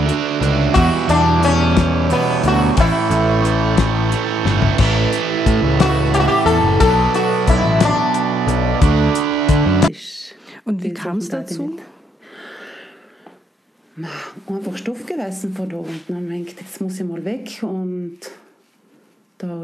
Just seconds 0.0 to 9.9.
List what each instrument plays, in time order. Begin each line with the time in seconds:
Already playing: transistor combo organ F#4 E5 D6
0.06 distorted electric guitar D3 A3 D4, closed hi-hat
0.40 picked electric bass C#2, distorted electric guitar A3 D4, closed hi-hat
0.73 distorted electric guitar E2 B2 E3, picked electric bass E2, transistor combo organ G3, sitar F#4, kick, closed hi-hat
1.07 picked electric bass E2, distorted electric guitar B2 E3, sitar D4, closed hi-hat
1.40 distorted electric guitar E2 B2 E3, closed hi-hat
1.44 sitar C#4
1.75 distorted electric guitar B2 E3, kick, snare, closed hi-hat
2.08 distorted electric guitar E2 B2 E3, closed hi-hat
2.13 sitar B3
2.42 picked electric bass D2, distorted electric guitar B2 E3, closed hi-hat
2.48 sitar F#4
2.76 picked electric bass A1, distorted electric guitar A2 E3 A3, transistor combo organ A4 G5 C#6, kick, closed hi-hat
2.80 sitar E4
3.09 picked electric bass A1, distorted electric guitar E3 A3, closed hi-hat
3.42 distorted electric guitar A2 E3 A3, closed hi-hat
3.76 distorted electric guitar E3 A3, kick, snare, closed hi-hat
4.10 distorted electric guitar A2 E3 A3, closed hi-hat
4.44 picked electric bass G1, distorted electric guitar E3 A3, snare
4.62 floor tom
4.78 picked electric bass A1, distorted electric guitar A2 E3, transistor combo organ A4 E5 B5, kick, crash
4.82 distorted electric guitar A3
5.13 closed hi-hat
5.46 picked electric bass A2, kick, closed hi-hat
5.62 picked electric bass C#2
5.80 sitar F#4, snare, closed hi-hat
6.14 sitar G4, closed hi-hat
6.20 sitar F#4
6.28 sitar G4
6.46 picked electric bass E2, sitar A4, closed hi-hat
6.62 picked electric bass F#1
6.80 picked electric bass B1, distorted electric guitar B2 F#3 B3, sitar A4, transistor combo organ D5, kick, closed hi-hat
7.14 sitar F#4, closed hi-hat
7.47 picked electric bass B1, sitar E4, kick, closed hi-hat
7.64 picked electric bass A1
7.80 snare, closed hi-hat
7.85 sitar D4
8.14 closed hi-hat
8.47 picked electric bass B1, closed hi-hat
8.81 picked electric bass D2, distorted electric guitar D3 A3, transistor combo organ F#5 B5, kick, closed hi-hat
8.86 distorted electric guitar D4
9.15 closed hi-hat
9.49 picked electric bass D3, kick, closed hi-hat
9.66 picked electric bass F#2
9.82 sitar E4, snare, closed hi-hat